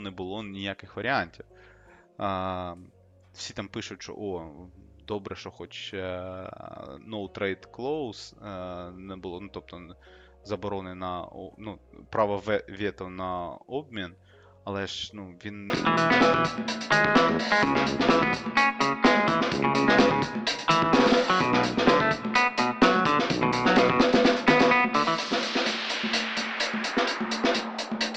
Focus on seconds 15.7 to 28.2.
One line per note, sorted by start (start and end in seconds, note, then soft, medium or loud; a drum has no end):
15.73 16.06 E1 medium
15.73 kick loud
15.73 closed hi-hat medium
15.87 15.96 E3 medium
15.87 high conga medium
15.97 16.08 E3 medium
15.97 closed hi-hat medium
16.10 16.36 E1 loud
16.10 16.20 B3 medium
16.10 snare soft
16.21 16.33 E3 loud
16.21 snare loud
16.21 closed hi-hat medium
16.21 high conga medium
16.34 16.43 B1 medium
16.34 16.44 E3 medium
16.34 kick medium
16.45 kick medium
16.45 closed hi-hat medium
16.58 high conga medium
16.68 closed hi-hat medium
16.81 closed hi-hat soft
16.91 17.14 G#3 loud
16.91 closed hi-hat medium
16.91 high conga medium
16.91 low conga medium
17.04 kick medium
17.15 17.27 E3 loud
17.15 snare loud
17.15 closed hi-hat medium
17.28 17.37 E2 medium
17.28 high conga medium
17.39 open hi-hat medium
17.52 17.61 G#3 medium
17.63 17.96 C#2 medium
17.63 17.74 C#3 medium
17.63 kick loud
17.63 closed hi-hat medium
17.75 17.85 C#3 medium
17.75 snare soft
17.75 high conga medium
17.86 closed hi-hat medium
17.99 18.24 C#2 loud
17.99 snare soft
18.09 18.21 E3 loud
18.09 snare loud
18.09 closed hi-hat medium
18.09 high conga medium
18.22 18.32 G#1 medium
18.22 18.33 B3 medium
18.22 kick loud
18.33 kick medium
18.33 closed hi-hat medium
18.46 high conga medium
18.57 18.68 C#4 medium
18.57 closed hi-hat medium
18.80 18.92 C#3 medium
18.80 closed hi-hat medium
18.80 high conga medium
19.04 19.27 G#3 medium
19.04 snare loud
19.04 closed hi-hat medium
19.17 high conga loud
19.28 19.39 E3 medium
19.28 kick medium
19.28 closed hi-hat medium
19.41 snare soft
19.51 19.85 C#2 medium
19.51 kick loud
19.51 closed hi-hat medium
19.64 19.74 C#3 medium
19.64 high conga medium
19.75 19.86 C#3 medium
19.75 closed hi-hat medium
19.88 20.12 C#2 loud
19.88 19.97 G#3 medium
19.88 snare soft
19.98 20.10 C#3 loud
19.98 snare loud
19.98 closed hi-hat medium
19.98 high conga medium
20.11 20.20 G#1 medium
20.11 20.22 C#3 medium
20.11 kick medium
20.22 kick medium
20.22 closed hi-hat medium
20.35 high conga medium
20.47 closed hi-hat medium
20.59 closed hi-hat soft
20.69 20.92 E3 loud
20.69 closed hi-hat medium
20.69 high conga medium
20.69 low conga medium
20.82 kick medium
20.93 21.05 C#3 loud
20.93 snare medium
20.93 closed hi-hat medium
20.99 snare medium
20.99 closed hi-hat medium
21.06 snare medium
21.06 closed hi-hat medium
21.06 high conga medium
21.11 snare medium
21.11 closed hi-hat medium
21.17 open hi-hat medium
21.30 21.39 F#3 medium
21.40 21.73 B1 loud
21.40 21.52 B2 loud
21.40 kick loud
21.40 closed hi-hat medium
21.53 21.63 B2 loud
21.53 snare soft
21.53 high conga medium
21.63 closed hi-hat medium
21.77 22.02 B1 loud
21.77 snare soft
21.87 21.99 D3 loud
21.87 snare loud
21.87 closed hi-hat medium
21.87 high conga medium
22.00 22.09 F#1 medium
22.00 22.11 A3 medium
22.00 kick medium
22.11 kick medium
22.11 closed hi-hat medium
22.25 high conga medium
22.35 22.46 B3 medium
22.35 closed hi-hat medium
22.58 22.70 B2 medium
22.58 closed hi-hat medium
22.58 high conga medium
22.82 23.05 F#3 medium
22.82 snare loud
22.82 closed hi-hat medium
22.96 high conga medium
23.05 23.17 D3 loud
23.05 kick medium
23.05 closed hi-hat medium
23.19 snare soft
23.30 23.63 B1 medium
23.30 kick medium
23.30 closed hi-hat medium
23.42 23.52 B2 medium
23.42 high conga medium
23.42 low conga medium
23.53 23.64 B2 medium
23.53 closed hi-hat medium
23.65 23.91 B1 loud
23.65 23.75 F#3 medium
23.65 snare soft
23.76 23.88 B2 loud
23.76 snare loud
23.76 closed hi-hat medium
23.76 high conga medium
23.90 23.99 F#1 medium
23.90 24.00 B2 loud
23.90 kick loud
24.00 snare medium
24.00 closed hi-hat medium
24.13 snare medium
24.13 closed hi-hat medium
24.13 high conga medium
24.25 snare loud
24.25 closed hi-hat medium
24.37 closed hi-hat soft
24.48 24.60 B3 loud
24.48 snare loud
24.48 closed hi-hat medium
24.48 high conga medium
24.48 low conga medium
24.59 24.70 B2 medium
24.59 snare loud
24.59 closed hi-hat medium
24.71 24.83 B3 loud
24.84 high conga medium
24.94 25.02 D3 medium
24.94 open hi-hat medium
25.07 25.13 E3 medium
25.18 closed hi-hat medium
25.18 downlifter medium
25.31 snare soft
25.31 high conga medium
25.43 closed hi-hat medium
25.55 snare soft
25.66 closed hi-hat medium
25.66 high conga medium
25.90 closed hi-hat medium
26.03 high conga medium
26.13 closed hi-hat medium
26.37 closed hi-hat medium
26.37 high conga medium
26.60 closed hi-hat medium
26.73 high conga medium
26.84 closed hi-hat medium
26.97 snare soft
27.07 closed hi-hat medium
27.20 high conga medium
27.31 closed hi-hat medium
27.44 snare soft
27.54 closed hi-hat medium
27.54 high conga medium
27.78 closed hi-hat medium
27.91 high conga medium
28.01 closed hi-hat medium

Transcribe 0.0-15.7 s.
не було ніяких варіантів. Всі там пишуть, що о, добре, що хоч uh, no trade clause uh, не було, ну, тобто заборони на ну, право вето на обмін. Але ж ну, він